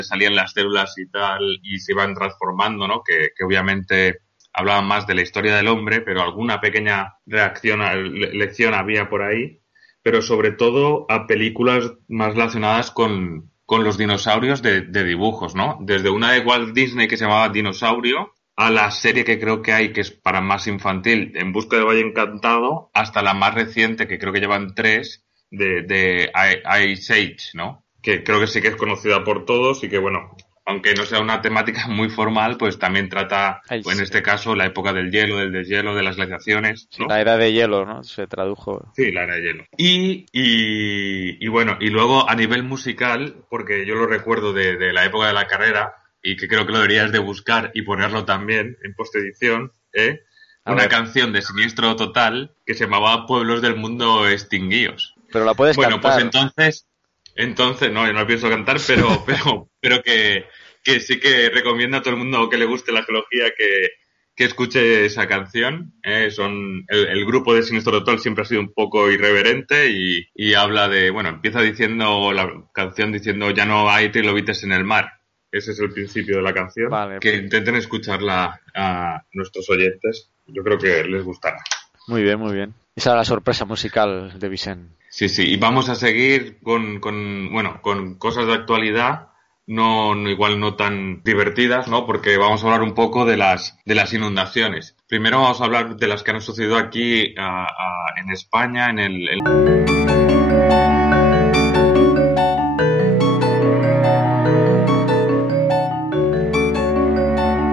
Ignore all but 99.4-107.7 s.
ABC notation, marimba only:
X:1
M:4/4
L:1/8
Q:1/4=144
K:Bdor
V:1 name="Marimba" clef=bass
D, E, C D, C D, z2 | D, E, C D, C D, z2 | ^D, F, C z C D, z2 | ^D, F, C z C D, z2 |
D, E, C z C D, z2 |]